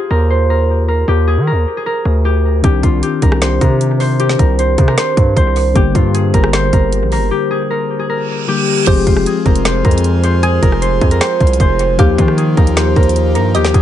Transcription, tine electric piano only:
2.62 D#3 C4 D4 G4
5.74 D3 G3 A#3 G4
8.47 D3 G3 A#3 G4
8.85 F3 G#3 C4 G#4
11.97 F3 A#3 D#4 G4

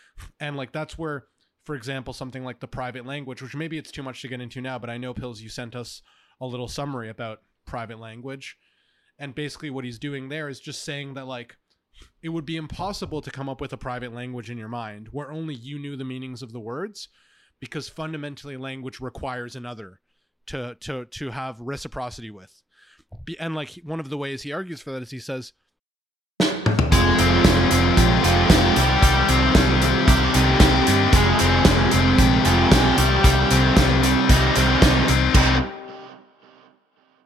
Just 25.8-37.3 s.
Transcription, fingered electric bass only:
26.93 F1
27.19 F1
27.45 F1
27.71 F1
27.98 A#1
28.24 F1
28.50 F1
28.77 C2
29.03 C2
29.29 C2
29.55 C2
30.08 C2
30.35 C2
30.60 C2
30.88 G2
31.13 F1
31.41 F1
31.66 F1
31.94 F1
32.19 A#1
32.46 F1
32.72 B1
32.98 C2
33.24 C2
33.51 C2
33.77 C2
34.30 C2
34.57 C2
34.82 C2
35.09 C2
35.35 C2

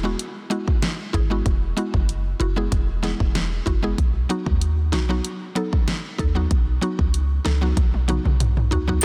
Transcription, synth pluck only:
0.03 G#3 B3 E4 F#4
0.50 G#3 B3 E4 F#4
1.13 E4 G#4
1.30 G#3 B3 E4 F#4
1.77 G#3 B3 E4 F#4
2.40 E4 F#4
2.56 G#3 B3 E4 G#4
3.03 G#3 B3 E4 G#4
3.66 E4 F#4
3.83 G#3 B3 E4 G#4
4.29 F#3 B3 D#4 F#4
4.92 D#4 F#4
5.09 F#3 B3 D#4 F#4
5.55 F#3 B3 D#4 A4
6.18 D#4 A4
6.35 F#3 B3 D#4 F#4
6.81 F#3 B3 D#4 F#4
7.45 D#4 A4
7.61 F#3 B3 D#4 F#4
8.08 F#3 B3 D#4 F#4
8.71 D#4 F#4
8.88 F#3 B3 D#4 F#4

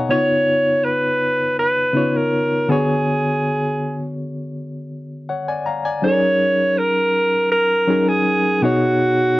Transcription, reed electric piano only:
Already playing: B2 B3 D#4 G#4 C#5 D#5 F5 F#5 G#5 A#5
0.09 C#3 B3 D#4 F4 C#5
1.93 C#3 B3 D#4 F4 C#5
2.69 D3 B3 F#4 G#4 C#5
5.29 C#5 F#5
5.48 D5 G#5
5.66 F5 A#5
5.85 D5 G#5
6.02 F#3 C#4 D#4 G#4 A4
6.12 A#4
7.87 F#3 C#4 D#4 G#4 A#4
8.62 B2 B3 D#4 G#4 C#5

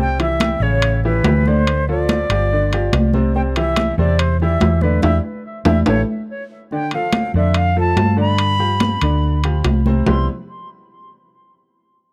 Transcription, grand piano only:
0.00 C3 C4 C5
0.19 E3 E4 G4
0.62 C#3 C#4 C#5
1.05 E3 E4 G4
1.26 E3 E4 G4
1.47 D3 D4 D5
1.89 F3 F4 A4
2.31 F3 F4 G4
2.52 D3 D4 D5
2.73 F3 F4 G4
3.14 C3 C4 C5
3.35 C3 C4 C5
3.57 E3 E4 G4
3.98 C3 C4 C5
4.42 E3 E4 G4
4.62 E3 E4 G4
4.83 D3 D4 D5
5.04 D4 E4 G4
5.66 D4 E4 G4
5.88 E4 G4 A4
6.72 D3 D4 D5
6.94 F3 F4 A4
7.36 D3 D4 D5
7.76 F3 F4 A4
8.17 D3 D4 D5
8.59 F3 F4 G4
9.03 D3 D4 D5
9.45 F3 F4 G4
9.86 C3 C4 C5
10.06 C3 G3 B3 C4 E4 G4

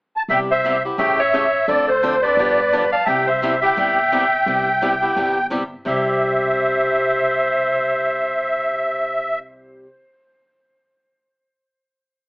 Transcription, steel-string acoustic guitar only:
0.29 C3 G3 B3 E4 G4
0.65 C3 G3 B3 E4 G4
0.85 B3 E4 G4
0.98 C#3 E3 A3 C#4 G4
1.33 C#3 E3 A3 C#4 G4
1.67 D3 F3 C4 D4 A4
2.03 D3 F3 C4 D4 A4
2.24 C4 D4 A4
2.39 D3 F3 B3 D4 G4
2.72 D3 F3 B3 D4 G4
3.07 C3 G3 B3 E4 G4
3.42 C3 G3 B3 E4 G4
3.62 B3 E4 G4
3.77 C3 G3 B3 E4 G4
4.12 C3 G3 B3 E4 G4
4.47 C3 G3 B3 E4 G4
4.82 C3 G3 B3 E4 G4
5.02 B3 E4 G4
5.16 C3 G3 B3 E4 G4
5.50 C3 G3 B3 E4 G4
5.85 C3 G3 E4 G4

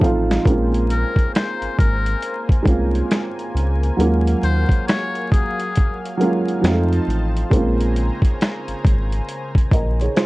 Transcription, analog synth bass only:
0.02 A1
0.46 A#1
1.62 G#1
1.79 G#1
2.66 C2
3.55 C#2
3.98 D#2
4.43 D#2
6.63 F2
7.08 A1
7.52 A#1
8.68 G#1
8.85 G#1
9.72 A#1

